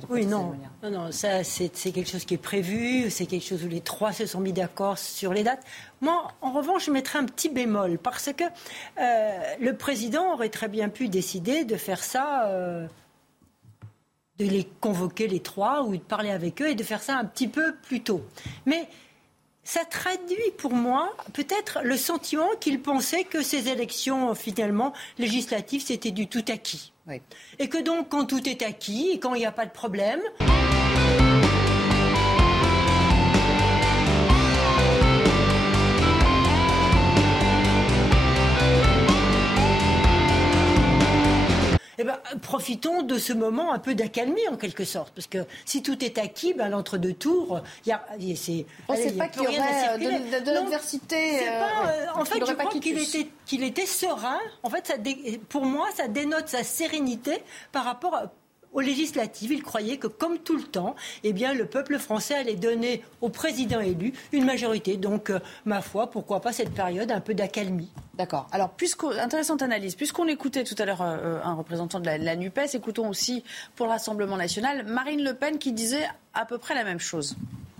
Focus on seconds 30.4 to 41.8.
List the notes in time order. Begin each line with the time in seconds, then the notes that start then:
30.47 C2 C3 G3 C4 G4, kick, ride
30.71 C2, ride
30.95 C2 B4, ride
31.07 snare
31.19 C3 G3 C4 A4, kick, ride
31.42 G1 G2 D3 G3 G4, snare, ride
31.67 G4, ride
31.90 G1 G4, ride
32.13 G1 G2 D3 G3 E4, ride
32.37 F1 F2 C3 F3 F4, kick, ride
32.62 F1 E4, ride
32.86 F1, ride
32.99 snare
33.10 F#1 F2 C3 F3 D4, kick, ride
33.34 G1 G2 D3 G3, snare, ride
33.59 G1, ride
33.82 G1, ride
34.06 D2 G2 D3 G3, ride
34.27 C2 C3 G4, kick, crash
34.31 C3 G3 C4
34.54 C2, ride
34.77 C2 B4, ride
34.90 snare
35.01 C3 G3 C4 A4, kick, ride
35.25 G1 G2 D3 G3 G4, snare, ride
35.50 G4, ride
35.73 G1 G4, ride
35.97 E1 G2 D3 G3, ride
36.02 E4
36.21 F1 F2 C3 F3, kick, ride
36.25 F4
36.44 F1, ride
36.49 E4
36.68 F1, ride
36.81 snare
36.92 F#1 F2 C3 F3, kick, ride
36.96 D4
37.15 G1 G2 D3 G3, snare, ride
37.41 G1, ride
37.63 G1, ride
37.88 B1 G2 D3 G3, ride
38.11 C2 C3 G3 C4 G4, kick, ride
38.35 C2, ride
38.56 C2 B4, ride
38.73 snare
38.82 F#1 G3 C4 A4, kick, ride
38.87 C3
39.07 G1 G2 D3 G3 G4, snare, ride
39.33 ride
39.56 G1 D4, ride
39.80 E1 G2 D3 G3, ride
40.04 F1 F2 C3 F3, kick, ride
40.28 F1, ride
40.52 F1, ride
40.66 snare
40.76 A1 F2 C3 F3, kick, ride
41.00 G1 G2 D3 G3, snare, ride
41.24 G1, ride
41.48 F1 F2 C3 F3, snare
41.60 snare
41.71 F1, mid tom